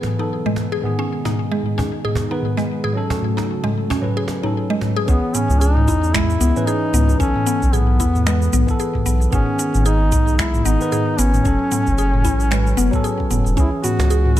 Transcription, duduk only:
5.08 B3
5.35 C#4
5.60 D#4
6.13 E4
6.66 D#4
7.20 C#4
7.74 B3
9.33 C#4
9.85 D#4
10.39 E4
10.66 D#4
11.18 C#4
13.58 E4
13.83 F#4

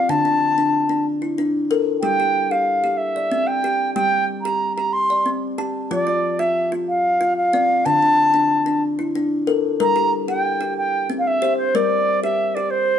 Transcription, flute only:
Already playing: F5
0.09 A5
2.01 G5
2.51 F5
2.97 E5
3.47 G5
3.94 G5
4.41 A#5
4.75 A#5
4.93 C6
5.92 D5
6.39 E5
6.88 F5
7.37 F5
7.85 A5
9.81 A#5
10.29 G5
10.78 G5
11.19 F5
11.27 E5
11.57 C5
11.75 D5
12.23 E5
12.55 D5
12.70 C5

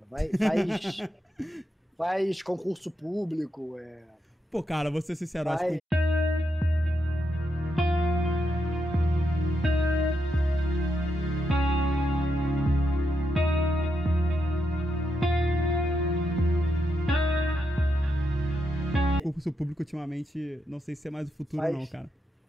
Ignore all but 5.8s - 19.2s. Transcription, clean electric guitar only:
5.92 D#4
7.78 F4
9.64 D#4
11.51 C#4
13.36 D#4
15.23 F4
17.09 D#4
18.95 C#4

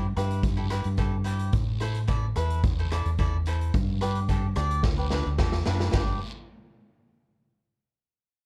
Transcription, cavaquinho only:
0.16 E4 G4 B4
0.57 E4 G4 A4
0.70 E4 G4 B4
0.98 E4 G4 A4
1.24 E4 G4 C5
1.81 E4 A4 C5
2.07 E4 A4 D5
2.37 E4 A4 B4
2.79 E4 A4 C5
2.92 E4 A4 D5
3.19 E4 A4 D5
3.47 E4 A4 C5
4.01 D4 G4 B4
4.28 D4 G4 A4
4.56 D4 G4 D5
4.98 D4 G4 B4
5.11 D4 G4 B4
5.38 D4 G4 A4
5.65 D4 G4 B4
5.93 D4 G4 B4

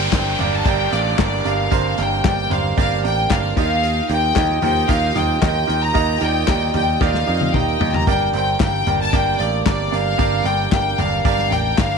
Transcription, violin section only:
Already playing: G5
0.15 G5
0.54 A5
0.68 G5
0.93 D5
1.21 D5
1.48 F5
2.00 G5
2.27 G5
2.53 F5
2.77 F5
3.05 G5
3.31 F5
3.58 F5
4.11 G5
4.64 G5
4.89 F5
5.17 G5
5.44 G5
5.82 A#5
6.23 G5
6.75 G5
7.03 F5
7.56 G5
7.95 A#5
8.08 G5
8.34 G5
8.61 G5
9.01 A5
9.14 G5
9.40 D5
9.67 D5
9.93 F5
10.45 G5
10.73 G5
10.99 F5
11.26 F5
11.52 G5
11.79 F5

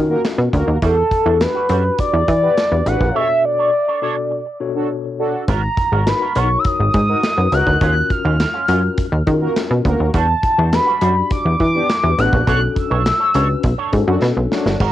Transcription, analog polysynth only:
0.09 A#3 F#4 A#4
0.53 A#3 F#4 A#4
2.42 B3 G4 B4
2.86 D4 F#4 B4
4.75 D4 F#4 A4
5.19 D4 F#4 A4
7.09 D#4 F#4 A#4
7.52 D#4 F#4 A#4
9.41 A#3 F#4 A#4
9.85 A#3 F#4 A#4
11.75 B3 D4 G4
12.18 B3 D4 F#4
14.07 F#3 D4 F#4
14.51 F#3 D4 F#4

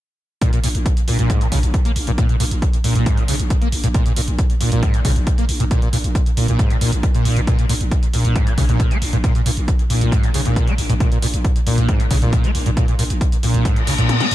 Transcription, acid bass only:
0.41 A#2
0.53 A#2
0.64 A#2
1.08 A#2
1.19 A#2
1.30 G#2
1.41 A#2
1.52 C#3
1.85 A#3
2.07 A#2
2.18 A#2
2.29 A#2
2.40 A#2
2.84 A#2
2.95 A#2
3.06 G#2
3.17 A#2
3.28 C#3
3.62 A#3
3.84 A#2
3.94 A#2
4.06 A#2
4.17 A#2
4.61 A#2
4.72 A#2
4.83 G#2
4.94 A#2
5.05 C#3
5.38 A#3
5.60 A#2
5.71 A#2
5.82 A#2
5.93 A#2
6.37 A#2
6.48 A#2
6.59 G#2
6.70 A#2
6.81 A#2
7.15 A#2
7.37 B2
7.47 A#2
7.59 A#2
7.69 A#2
8.13 A#2
8.36 G#2
8.47 A#2
8.58 C#3
8.69 A#2
8.91 A#3
9.13 A#2
9.24 A#2
9.35 A#2
9.46 A#2
9.90 A#2
10.12 G#2
10.23 A#2
10.34 C#3
10.45 A#2
10.67 A#3
10.90 A#2
11.00 A#2
11.12 A#2
11.22 A#2
11.67 A#2
11.89 G#2
12.00 A#2
12.11 C#3
12.22 A#2
12.44 A#3
12.66 A#2
12.77 A#2
12.88 A#2
12.99 A#2
13.43 A#2
13.65 G#2
13.76 A#2
13.87 C#3
13.98 A#2
14.20 A#3

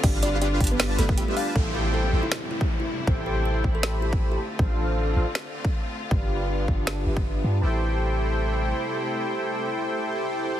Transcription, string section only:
Already playing: D3 F4
0.04 G3 B3
1.56 C3 G3 A3 E4
4.40 D3 C4 F4
6.11 D3 G3 B3
7.63 C3 G3 A3 E4

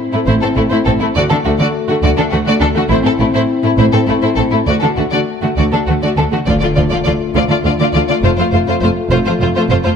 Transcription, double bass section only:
0.28 A1
0.57 A1
0.87 A1
1.16 D2
1.46 D2
2.04 D2
2.32 D2
2.62 D2
2.90 A1
3.19 A1
3.78 A1
4.08 A1
4.37 A1
4.67 D2
4.97 D2
5.58 D2
5.88 D2
6.17 D2
6.47 D2
6.76 D2
7.06 D2
7.35 D2
7.65 D2
7.94 D2
8.23 F1
8.52 F1
8.82 F1
9.11 F1
9.41 F1
9.70 F1

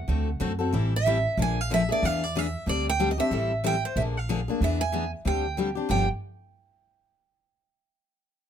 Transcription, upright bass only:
0.08 D2
0.41 F#2
0.73 A1
1.37 A#1
2.03 E2
2.67 D2
3.31 A1
3.96 A#1
4.61 E2
5.25 D2
5.90 G1

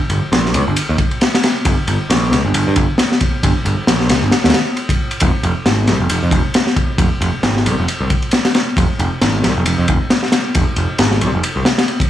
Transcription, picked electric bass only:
0.10 G1
0.23 muted picked electric bass stroke
0.32 A#1
0.54 C#2
0.67 G1
0.89 D#2
1.65 G1
1.88 G1
2.10 A#1
2.32 C#2
2.45 G1
2.54 G1
2.67 G2
2.76 G1
3.43 G1
3.65 G1
3.77 muted picked electric bass stroke
3.87 A#1
4.09 C#2
4.22 G1
4.45 D#2
5.22 F1
5.43 F1
5.66 G#1
5.88 C2
6.00 F1
6.10 F1
6.23 F2
6.31 F1
6.98 F1
7.21 F1
7.34 muted picked electric bass stroke
7.43 G#1
7.66 C2
7.79 F1
8.01 C2
8.77 F1
8.99 F1
9.22 G#1
9.44 C2
9.56 F1
9.66 F1
9.78 F2
9.89 F1
10.55 F1
10.76 F1
10.99 G#1
11.21 C2
11.34 F1
11.56 C2

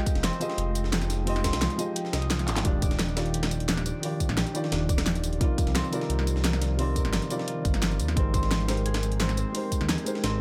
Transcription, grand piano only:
Already playing: F3 G#3 F4 G4 D#5
0.40 F3 F4 G4 G#4 D#5
1.25 F3 G#3 F4 G4
1.29 D#5
1.78 F3 F4 G4 G#4 D#5
2.63 D#3 F4 G4
2.67 D5
3.15 D#3 D#4 F4 G4 D5
4.01 D#3 F4 G4
4.05 D5
4.54 D#3 D#4 F4 G4 D5
5.38 C3 G3 D#4 F4 A#4
5.43 D5
5.91 C3 G3 D#4 F4 A#4 D5
6.76 C3 G3 D#4 F4 A#4
6.81 D5
7.29 C3 G3 D#4 F4 A#4 D5
8.14 G#3 D#4 G4 A#4
8.19 C5
8.67 G#3 D#4 G4 A#4 C5
9.52 G#3 D#4 G4 A#4
9.57 C5
10.05 G#3 D#4 G4 A#4 C5

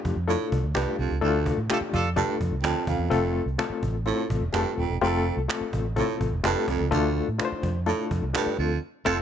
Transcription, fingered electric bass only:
0.05 F2
0.16 F2
0.52 C2
0.63 D2
0.76 C2
0.99 C2
1.11 C#2
1.22 D2
1.58 A2
1.81 muted fingered electric bass stroke
1.93 F2
2.41 F2
2.51 C2
2.63 D2
2.87 D#2
2.99 E2
3.12 F1
3.46 C2
3.70 muted fingered electric bass stroke
3.83 A1
4.30 A1
4.41 E1
4.53 F1
4.78 D#1
4.90 E1
5.01 F1
5.37 C2
5.61 muted fingered electric bass stroke
5.73 A1
6.21 A1
6.33 E1
6.44 F1
6.68 C2
6.81 C#2
6.92 D2
7.29 A2
7.52 muted fingered electric bass stroke
7.64 F2
8.11 F2
8.22 C2
8.46 muted fingered electric bass stroke
8.59 D2
9.06 F1

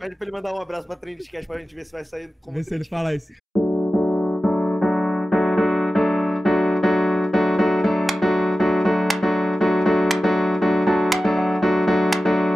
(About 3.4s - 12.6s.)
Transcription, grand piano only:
3.55 F#3 A3 D4 F#4
3.93 F#3 A3 D4 F#4
4.44 F#3 A3 D4 A4
4.81 F#3 A3 D4 F#4
5.32 F#3 A3 D4 F#4
5.57 F#3 A3 D4 F#4
5.95 F#3 A3 D4 A4
6.45 F#3 A3 D4 F#4
6.83 F#3 A3 D4 F#4
7.33 F#3 A3 D4 F#4
7.59 F#3 A3 D4 F#4
7.84 F#3 A3 D4 A4
8.22 F#3 A3 D4 F#4
8.60 F#3 A3 D4 F#4
8.85 F#3 A3 D4 F#4
9.22 F#3 A3 D4 F#4
9.61 F#3 A3 D4 F#4
9.86 F#3 A3 D4 F#4
10.23 F#3 A3 D4 F#4
10.61 F#3 A3 D4 F#4
10.87 F#3 A3 D4 F#4 A5
11.12 F#5
11.24 F#3 A3 D4 A4
11.37 F#5
11.62 F#3 A3 D4 F#4
11.87 F#3 A3 D4 F#4
12.25 F#3 A3 D4 F#4

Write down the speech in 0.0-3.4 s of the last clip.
Pede pra ele mandar um abraço pra Trendcast pra gente ver se vai sair como. Vê se ele fala isso.